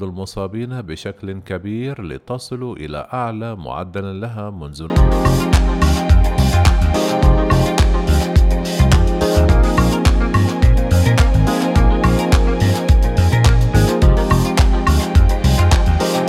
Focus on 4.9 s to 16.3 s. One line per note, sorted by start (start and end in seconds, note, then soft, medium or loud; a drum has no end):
4.90 9.45 G#3 medium
4.90 13.98 D#5 medium
4.95 5.05 F1 loud
4.95 6.91 F3 loud
4.95 5.08 F3 medium
4.95 6.91 G#3 medium
4.95 6.91 C4 medium
4.95 6.91 D#4 medium
4.95 9.45 F4 medium
4.95 6.92 G4 loud
4.95 9.45 G5 medium
4.95 kick loud
4.95 closed hi-hat medium
5.11 5.15 D#3 loud
5.11 open hi-hat medium
5.25 5.34 F1 loud
5.25 5.36 F3 medium
5.25 open hi-hat loud
5.25 high woodblock medium
5.40 5.44 F4 medium
5.40 closed hi-hat medium
5.53 kick loud
5.53 clap loud
5.53 closed hi-hat medium
5.68 5.72 F3 medium
5.81 5.90 D2 medium
5.81 open hi-hat loud
5.81 high woodblock medium
5.97 closed hi-hat medium
6.09 6.18 F2 loud
6.09 kick loud
6.09 closed hi-hat medium
6.24 6.35 F2 medium
6.24 closed hi-hat medium
6.38 6.47 C2 medium
6.38 open hi-hat loud
6.53 6.61 F2 medium
6.53 6.57 F4 medium
6.53 closed hi-hat medium
6.66 6.74 F3 medium
6.66 kick loud
6.66 clap loud
6.66 closed hi-hat medium
6.81 6.89 D#2 medium
6.81 closed hi-hat medium
6.94 7.06 D#3 medium
6.94 7.19 F3 medium
6.94 7.19 G#3 medium
6.94 7.19 C4 medium
6.94 7.19 D#4 medium
6.94 7.20 G4 loud
6.94 open hi-hat loud
7.09 7.16 C3 medium
7.09 closed hi-hat medium
7.21 7.32 F1 medium
7.21 8.89 F3 loud
7.21 7.34 F3 medium
7.21 8.89 G#3 medium
7.21 8.90 C4 medium
7.21 8.90 D#4 medium
7.21 8.90 G4 loud
7.21 kick loud
7.21 closed hi-hat medium
7.38 7.42 D#3 loud
7.50 7.60 F1 loud
7.50 7.62 F3 medium
7.50 open hi-hat loud
7.50 high woodblock medium
7.66 7.70 F4 medium
7.66 closed hi-hat medium
7.79 kick loud
7.79 clap loud
7.79 closed hi-hat medium
7.94 7.98 F3 medium
8.07 8.17 D2 medium
8.07 open hi-hat loud
8.22 closed hi-hat medium
8.36 kick loud
8.36 closed hi-hat medium
8.51 8.61 F2 medium
8.51 closed hi-hat medium
8.65 open hi-hat loud
8.79 8.94 C2 loud
8.79 8.83 F4 medium
8.79 closed hi-hat medium
8.92 9.02 F2 medium
8.92 9.17 F3 medium
8.92 9.00 F3 medium
8.92 9.17 G#3 medium
8.92 9.18 C4 medium
8.92 9.18 D#4 medium
8.92 9.18 G4 medium
8.92 kick loud
8.92 clap loud
8.92 closed hi-hat medium
9.07 closed hi-hat medium
9.20 9.32 D#3 medium
9.20 9.46 F3 medium
9.20 9.46 G#3 medium
9.20 9.46 C4 medium
9.20 9.46 D#4 medium
9.20 9.46 G#4 loud
9.20 muted slap bass stroke soft
9.20 open hi-hat loud
9.36 9.44 D#2 medium
9.36 9.43 C3 medium
9.36 closed hi-hat medium
9.48 9.58 A#1 loud
9.48 11.43 F3 medium
9.48 11.44 A#3 medium
9.48 9.60 A#3 medium
9.48 11.44 C4 medium
9.48 13.98 C4 medium
9.48 11.44 D#4 medium
9.48 11.44 G#4 loud
9.48 13.98 A#4 medium
9.48 13.98 G#5 medium
9.48 kick loud
9.48 closed hi-hat medium
9.63 9.68 G#3 loud
9.63 open hi-hat medium
9.77 9.86 A#1 loud
9.77 9.89 A#3 medium
9.77 open hi-hat loud
9.77 high woodblock medium
9.92 9.96 A#4 medium
9.92 closed hi-hat medium
10.06 kick loud
10.06 clap loud
10.06 closed hi-hat medium
10.21 10.25 A#3 medium
10.34 10.43 G2 medium
10.34 open hi-hat loud
10.34 high woodblock medium
10.49 closed hi-hat medium
10.62 10.71 A#2 loud
10.62 kick loud
10.62 closed hi-hat medium
10.77 10.87 A#2 medium
10.77 closed hi-hat soft
10.91 11.00 F2 medium
10.91 open hi-hat loud
11.06 11.14 A#2 medium
11.06 11.10 A#4 medium
11.06 closed hi-hat medium
11.19 11.27 A#3 medium
11.19 kick loud
11.19 clap loud
11.19 closed hi-hat medium
11.34 11.42 G#1 medium
11.34 closed hi-hat soft
11.47 11.72 F3 medium
11.47 11.58 G#3 medium
11.47 11.72 A#3 medium
11.47 11.72 C4 medium
11.47 11.72 D#4 medium
11.47 11.73 G#4 loud
11.47 open hi-hat loud
11.62 11.69 F3 medium
11.62 closed hi-hat medium
11.74 11.85 A#1 loud
11.74 13.70 F3 loud
11.74 13.70 A#3 medium
11.74 11.87 A#3 medium
11.74 13.70 C4 medium
11.74 13.71 D#4 medium
11.74 13.71 G#4 loud
11.74 kick loud
11.74 closed hi-hat medium
11.90 11.94 G#3 loud
12.04 12.13 A#1 loud
12.04 12.15 A#3 medium
12.04 open hi-hat loud
12.04 high woodblock medium
12.19 12.23 A#4 medium
12.19 closed hi-hat medium
12.32 kick loud
12.32 clap loud
12.32 closed hi-hat medium
12.47 12.51 A#3 medium
12.60 12.70 G2 medium
12.60 open hi-hat loud
12.75 closed hi-hat medium
12.89 kick loud
12.89 closed hi-hat medium
13.03 13.14 A#2 medium
13.03 closed hi-hat medium
13.17 13.26 F2 loud
13.17 open hi-hat loud
13.32 13.65 A#2 medium
13.32 13.36 A#4 medium
13.32 closed hi-hat medium
13.45 13.53 A#3 medium
13.45 kick loud
13.45 clap loud
13.45 closed hi-hat medium
13.61 closed hi-hat medium
13.73 13.83 G#1 medium
13.73 13.99 F3 medium
13.73 13.85 G#3 medium
13.73 13.99 A#3 medium
13.73 13.99 C4 medium
13.73 13.99 D#4 medium
13.73 13.99 G#4 loud
13.73 open hi-hat loud
13.88 13.95 F3 medium
13.88 closed hi-hat medium
14.01 14.11 F1 medium
14.01 15.97 F3 loud
14.01 14.13 F3 medium
14.01 15.97 G#3 medium
14.01 16.29 G#3 medium
14.01 15.97 C4 medium
14.01 15.97 D#4 medium
14.01 16.29 F4 medium
14.01 15.97 G4 loud
14.01 16.29 D#5 medium
14.01 16.29 G5 medium
14.01 kick loud
14.01 closed hi-hat medium
14.17 14.21 D#3 loud
14.17 open hi-hat medium
14.30 14.39 F1 loud
14.30 14.42 F3 medium
14.30 open hi-hat loud
14.30 high woodblock medium
14.45 14.49 F4 medium
14.45 closed hi-hat medium
14.58 kick loud
14.58 clap loud
14.58 closed hi-hat medium
14.74 14.78 F3 medium
14.87 14.96 D2 medium
14.87 open hi-hat loud
14.87 high woodblock medium
15.02 closed hi-hat medium
15.15 15.24 F2 loud
15.15 kick loud
15.15 closed hi-hat medium
15.29 15.40 F2 medium
15.29 closed hi-hat medium
15.43 15.52 C2 medium
15.43 open hi-hat loud
15.58 15.66 F2 medium
15.58 15.62 F4 medium
15.58 closed hi-hat medium
15.71 15.79 F3 medium
15.71 kick loud
15.71 clap loud
15.71 closed hi-hat medium
15.86 15.95 D#2 loud
15.86 closed hi-hat soft
16.00 16.11 D#3 medium
16.00 16.25 F3 medium
16.00 16.25 G#3 medium
16.00 16.25 C4 medium
16.00 16.25 D#4 medium
16.00 16.25 G4 loud
16.00 open hi-hat loud
16.14 16.21 C3 medium
16.14 closed hi-hat medium